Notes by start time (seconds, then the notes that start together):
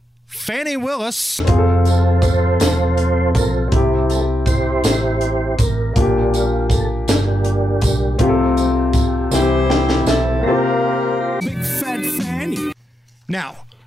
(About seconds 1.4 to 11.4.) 1.45 F1 F3 C4 F4, kick, closed hi-hat
1.52 G#4
1.58 A4
1.85 A4, closed hi-hat, tambourine
2.22 F4 A4 C5, kick, closed hi-hat, tambourine
2.60 E1, snare, closed hi-hat, tambourine
2.97 closed hi-hat
3.35 B1 C4 F4 A4 A#4, kick, closed hi-hat, tambourine
3.68 G3 C4 E4, closed hi-hat
3.72 C2 C3 G4, kick
4.10 A4, closed hi-hat, tambourine
4.46 E4 G4 C5, kick, closed hi-hat, tambourine
4.84 A1, snare, closed hi-hat, tambourine
5.21 closed hi-hat
5.58 A1 A#4, kick, closed hi-hat, tambourine
5.93 A#1 A#2 G3 A#3 D4, kick, closed hi-hat
6.00 G4
6.34 F4, closed hi-hat, tambourine
6.70 A4, kick, closed hi-hat, tambourine
7.08 G1 A#3 D4 G4, snare, closed hi-hat, tambourine
7.44 closed hi-hat
7.81 B1 G3 A#3 D4, kick, closed hi-hat, tambourine
8.18 C2 C3 F3 A3 C4 F4, kick, closed hi-hat
8.23 G4
8.29 A4
8.57 closed hi-hat, tambourine
8.93 kick, closed hi-hat, tambourine
9.31 C2 E3 G3 C4 E4 G4 C5, snare, tambourine
9.70 G5, snare
9.89 snare
10.06 B1 A4 E5, snare, tambourine
10.41 C3 A#3 C4 E4 G4 C5 A#5
10.46 F4 G4 A#4 C5
10.51 F4
11.21 G4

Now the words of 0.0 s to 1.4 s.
Fani Willis.